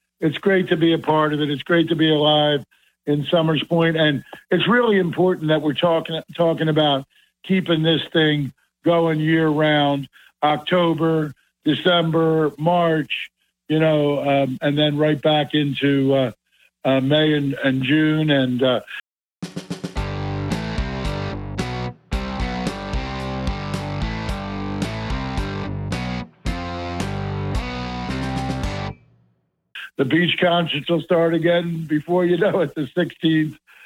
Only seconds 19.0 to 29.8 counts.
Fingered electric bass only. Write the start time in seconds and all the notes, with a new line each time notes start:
19.97 G1
20.51 A1
20.78 C2
21.05 G1
21.32 G1
21.60 B1
21.87 muted fingered electric bass stroke
22.13 C2
22.40 B1
22.66 G1
22.94 C2
23.48 G1
24.02 A1
24.29 G1
24.84 A1
25.11 C2
25.37 G1
25.66 G1
25.93 B1
26.47 F2
27.01 G1
27.55 B1
28.09 C2
28.64 G1